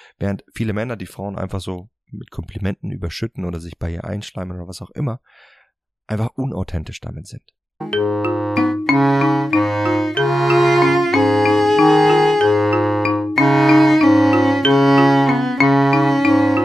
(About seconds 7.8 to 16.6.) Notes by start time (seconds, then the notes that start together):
Already playing: G#3
7.93 G#2 G#4
8.25 F4
8.56 B3 D#4
8.89 C#3 C#4
9.21 D#4
9.53 G#2 D#4
9.86 F4
10.17 C#3 F4 G#4
10.50 F4
10.82 C#4
11.12 G#2 C#4 G#4
11.46 D#4
11.77 D#3 D#4
12.10 F4
12.41 G#2 G#4
12.73 F4
13.05 D#4
13.37 C#3 C#4 D#4
13.69 D#4
14.01 G#2 C#4 D#4
14.33 F4
14.65 C#3 C#4 G#4
14.98 F4
15.29 B3 C#4
15.60 C#3 C#4
15.93 D#4
16.24 G#2 D#4
16.57 F4